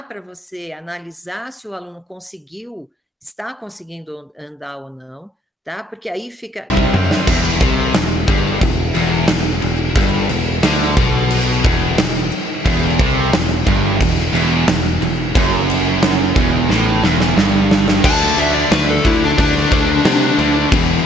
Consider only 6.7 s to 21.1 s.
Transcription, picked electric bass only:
6.70 6.87 C2 medium
6.93 7.20 F#2 medium
7.27 7.59 E1 medium
7.61 7.92 C2 medium
7.94 8.26 E1 medium
8.28 8.59 G1 medium
8.61 8.93 E1 medium
8.95 9.27 E1 medium
9.29 9.60 E1 medium
9.63 9.94 E1 medium
9.96 10.27 G1 medium
10.30 10.61 E1 medium
10.63 10.95 D2 loud
10.97 11.61 B1 loud
11.65 11.96 E1 medium
11.98 12.30 E1 medium
12.65 12.97 E1 loud
12.99 13.31 C2 medium
13.33 13.64 E1 medium
13.67 13.98 G1 medium
14.01 14.32 E1 medium
14.33 14.65 E1 medium
14.67 14.99 E1 medium
15.01 15.32 E1 medium
15.35 16.32 F#1 medium
16.36 16.67 E1 medium
16.69 17.01 A1 loud
17.02 17.34 E1 loud
17.36 17.99 G1 medium
18.04 18.31 D2 loud
18.37 18.64 D2 medium
18.71 18.98 D2 medium
19.05 19.31 D2 medium
19.38 19.65 D2 loud
19.71 19.98 D2 medium
20.05 20.31 C3 medium
20.38 20.65 D2 medium
20.72 20.98 E1 medium

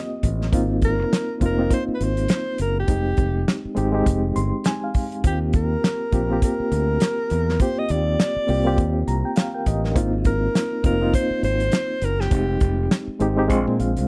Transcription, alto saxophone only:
0.85 1.38 A#4 medium
1.45 1.71 A#4 medium
1.74 1.84 C5 medium
1.95 2.05 B4 medium
2.04 2.61 C5 loud
2.61 2.76 A#4 medium
2.80 3.62 G4 medium
5.27 5.39 G4 medium
5.56 6.39 A#4 medium
6.44 7.62 A#4 medium
7.61 7.80 C5 medium
7.79 7.93 D#5 medium
7.91 9.08 D5 medium
10.27 10.81 A#4 medium
10.86 11.12 A#4 medium
11.15 11.42 C5 loud
11.44 12.06 C5 loud
12.04 12.22 A#4 medium
12.21 13.09 G4 medium

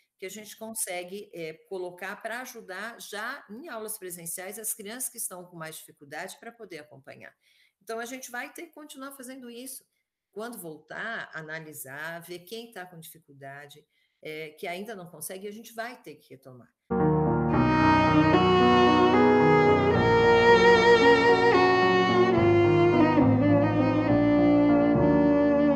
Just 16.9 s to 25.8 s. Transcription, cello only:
17.54 18.35 D#4 medium
18.33 19.15 F#4 medium
19.13 19.93 G#4 medium
19.95 21.55 A#4 medium
21.54 22.35 F#4 medium
22.35 23.02 F4 medium
23.00 23.22 D#4 medium
23.20 23.42 C4 medium
23.41 23.64 D4 soft
23.63 24.09 D#4 soft
24.08 24.99 D4 medium
24.99 25.75 D4 soft

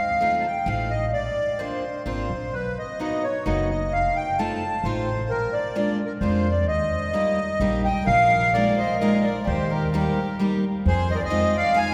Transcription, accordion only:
0.00 0.47 F5 medium
0.40 0.45 A5 soft
0.46 0.68 G5 medium
0.68 0.92 F5 medium
0.90 1.11 D#5 medium
1.13 1.61 D5 medium
1.59 2.02 C5 medium
2.07 2.55 C5 medium
2.54 2.78 B4 medium
2.79 2.99 D#5 medium
3.01 3.25 D#5 medium
3.24 3.47 C#5 medium
3.46 3.69 D#5 medium
3.70 3.93 D#5 medium
3.93 4.17 F5 medium
4.16 4.39 G5 medium
4.39 4.86 A5 medium
4.84 5.31 C5 medium
5.30 5.54 A#4 medium
5.53 5.75 D5 medium
5.77 5.99 D5 medium
6.06 6.13 A#4 medium
6.21 6.53 C5 medium
6.51 6.66 D5 medium
6.68 7.82 D#5 medium
7.84 8.06 G5 medium
8.07 8.56 F5 loud
8.54 8.79 D5 loud
8.78 8.98 D#5 medium
8.99 9.25 D#5 medium
9.24 9.48 D5 medium
9.47 9.72 C5 loud
9.70 9.90 A#4 medium
9.92 10.36 A#4 medium
10.87 11.11 C5 loud
11.11 11.17 D#5 medium
11.16 11.22 D5 medium
11.25 11.57 D#5 loud
11.57 11.78 F5 loud
11.77 11.94 G#5 loud

